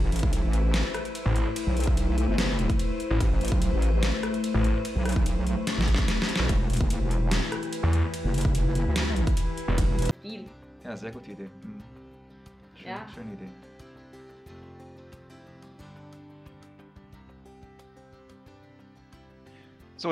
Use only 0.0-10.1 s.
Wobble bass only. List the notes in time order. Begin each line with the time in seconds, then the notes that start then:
Already playing: A1
0.12 A1
0.23 B1
0.43 A1
1.67 B1
2.28 G1
3.21 A1
3.41 A1
3.52 B1
3.72 A1
4.96 B1
5.78 A1
6.49 E1
6.70 E1
6.81 F#1
7.01 E1
8.24 F#1
8.86 D2
9.78 E1
9.99 E1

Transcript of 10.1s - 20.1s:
Stil. Ja, sehr gute Idee. Mhm. Schön, Ja. Schöne Idee. So,